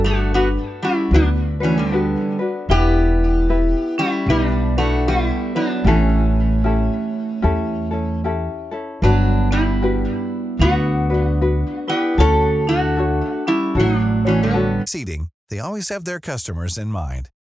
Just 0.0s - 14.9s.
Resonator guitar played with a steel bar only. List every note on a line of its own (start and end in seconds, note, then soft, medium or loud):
0.04 0.32 A3 medium
0.04 0.34 F#4 medium
0.34 0.47 B3 medium
0.34 0.48 F#4 medium
0.83 1.11 G3 medium
0.83 1.15 E4 medium
1.14 1.27 F#3 medium
1.14 1.28 D4 loud
1.63 1.76 E3 medium
1.63 1.78 C#4 medium
1.78 2.36 D3 medium
1.78 2.37 B3 medium
2.71 3.95 B3 medium
2.71 3.94 G4 loud
3.99 4.27 G3 medium
3.99 4.30 E4 loud
4.30 4.75 G3 medium
4.30 4.49 D#4 loud
4.49 4.78 D4 loud
4.78 5.06 A3 medium
4.78 5.08 F#4 medium
5.08 5.53 G3 medium
5.08 5.27 F4 medium
5.27 5.57 E4 medium
5.56 5.84 F#3 medium
5.56 5.87 D4 medium
5.87 8.20 E3 medium
5.87 8.20 C#4 medium
9.03 9.48 F#3 medium
9.03 9.48 D4 medium
9.52 10.57 G3 medium
9.52 10.64 E4 medium
10.61 11.84 B3 medium
10.61 11.89 F#4 loud
11.89 12.17 B3 medium
11.89 12.20 G4 medium
12.20 12.64 C#4 medium
12.20 12.69 A4 loud
12.69 13.42 A3 medium
12.69 13.48 F#4 medium
13.48 13.75 G3 medium
13.48 13.78 E4 medium
13.80 14.23 F#3 medium
13.80 13.98 D#4 loud
13.98 14.27 D4 loud
14.27 14.40 E3 medium
14.27 14.42 C#4 medium
14.43 14.86 D3 medium
14.43 14.86 B3 medium